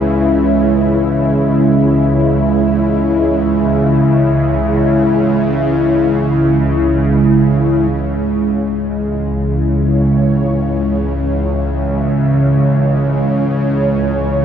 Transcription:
0.00 7.88 C#2 medium
0.00 7.89 C#3 medium
0.00 7.88 G#3 medium
0.00 7.90 E4 medium
0.00 7.93 B4 medium
0.00 7.90 C#5 medium
0.00 7.89 E5 medium
7.89 14.45 C#2 medium
7.89 14.45 C#3 medium
7.89 14.45 G#3 medium
8.84 14.45 E4 medium
9.08 14.45 C#5 medium
10.94 14.45 E5 medium

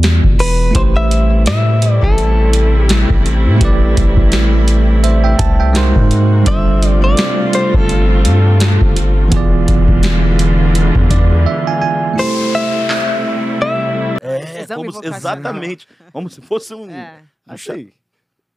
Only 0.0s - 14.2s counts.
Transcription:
0.00 0.21 E2 loud
0.00 0.69 E3 medium
0.00 0.70 B3 medium
0.00 0.71 F4 medium
0.00 0.72 G#4 medium
0.00 0.73 D5 medium
0.00 closed hi-hat medium
0.04 snare loud
0.24 0.73 E1 medium
0.24 kick loud
0.39 0.73 B4 medium
0.39 open hi-hat medium
0.71 5.71 C3 medium
0.71 5.71 G3 medium
0.71 3.54 A3 medium
0.71 5.71 A3 medium
0.71 3.56 E4 medium
0.71 5.71 E4 medium
0.71 kick loud
0.75 1.48 A1 loud
0.75 3.57 G4 medium
0.75 3.58 B4 medium
0.75 0.81 C5 loud
0.75 closed hi-hat medium
0.79 3.59 C5 medium
0.96 1.43 E5 loud
1.11 closed hi-hat medium
1.46 2.00 A2 loud
1.46 1.92 E5 loud
1.46 snare loud
1.46 closed hi-hat medium
1.82 closed hi-hat medium
1.92 2.05 D5 loud
2.02 3.06 A1 loud
2.02 2.84 A4 medium
2.02 kick medium
2.18 closed hi-hat medium
2.53 closed hi-hat medium
2.84 3.21 G4 medium
2.89 snare loud
2.89 closed hi-hat medium
3.10 3.48 A1 loud
3.10 kick loud
3.26 closed hi-hat medium
3.46 3.60 A2 loud
3.56 5.69 A3 medium
3.56 5.70 E4 medium
3.61 3.95 A1 loud
3.61 5.71 G4 medium
3.61 5.02 B4 medium
3.61 kick loud
3.61 closed hi-hat medium
3.65 5.03 D5 medium
3.97 4.17 A1 medium
3.97 kick medium
3.97 closed hi-hat medium
4.17 5.35 A1 loud
4.17 kick loud
4.32 snare loud
4.32 closed hi-hat medium
4.68 closed hi-hat medium
5.04 5.23 C5 medium
5.04 5.23 E5 medium
5.04 closed hi-hat medium
5.24 5.39 E5 medium
5.24 5.38 G5 medium
5.39 5.93 C2 loud
5.39 5.59 A5 medium
5.39 kick loud
5.39 closed hi-hat medium
5.60 5.94 E5 medium
5.60 5.94 G5 medium
5.73 9.29 C3 medium
5.73 6.45 G#3 medium
5.73 6.46 G#3 medium
5.73 6.46 A#3 medium
5.73 6.46 D#4 medium
5.73 6.46 F#4 medium
5.73 6.47 A#4 medium
5.73 snare loud
5.73 closed hi-hat medium
5.77 6.47 C5 loud
5.96 6.44 G#2 medium
5.96 kick loud
6.11 closed hi-hat medium
6.43 7.15 G1 loud
6.43 9.26 G3 medium
6.43 9.29 G3 medium
6.43 9.29 A3 medium
6.43 9.27 D4 medium
6.43 9.29 F4 medium
6.43 kick loud
6.43 closed hi-hat medium
6.47 9.28 F4 medium
6.47 9.29 A4 medium
6.47 7.00 E5 loud
6.51 9.30 C5 medium
6.83 closed hi-hat medium
7.04 7.55 D5 loud
7.17 snare loud
7.17 closed hi-hat medium
7.53 7.76 C5 loud
7.53 closed hi-hat medium
7.74 8.27 G1 loud
7.74 8.97 A4 medium
7.74 kick medium
7.89 closed hi-hat medium
8.25 8.79 G2 loud
8.25 closed hi-hat medium
8.60 snare loud
8.60 closed hi-hat medium
8.81 9.30 G1 loud
8.81 kick loud
8.96 closed hi-hat medium
9.28 9.66 E1 loud
9.28 12.15 D3 medium
9.28 12.12 E3 medium
9.28 12.15 E3 medium
9.28 12.15 G#3 medium
9.28 12.13 B3 medium
9.28 12.15 F4 medium
9.28 12.14 F4 medium
9.28 kick loud
9.28 closed hi-hat medium
9.34 12.15 G#4 medium
9.34 11.10 D5 medium
9.68 9.88 E1 loud
9.68 kick medium
9.68 closed hi-hat medium
9.88 10.91 E1 loud
9.88 kick loud
10.03 snare loud
10.03 closed hi-hat medium
10.39 closed hi-hat medium
10.75 closed hi-hat medium
10.95 11.10 E2 loud
10.95 kick loud
11.10 11.46 E2 loud
11.10 11.44 D5 medium
11.10 kick loud
11.10 closed hi-hat medium
11.46 11.66 E5 medium
11.67 11.80 G#5 medium
11.82 12.15 G#5 medium
12.13 14.18 A3 medium
12.13 14.18 E4 soft
12.18 14.18 C3 medium
12.18 14.18 G3 medium
12.18 14.18 A3 medium
12.18 14.18 E4 medium
12.18 14.18 G4 soft
12.18 14.18 A4 soft
12.18 12.55 C5 medium
12.18 downlifter medium
12.22 14.18 C5 medium
12.55 13.61 E5 loud
12.90 clap loud
13.62 14.18 E5 medium

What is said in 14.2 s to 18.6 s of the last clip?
É, Exame como vocacional. exatamente. Como se fosse um. É. um Assim,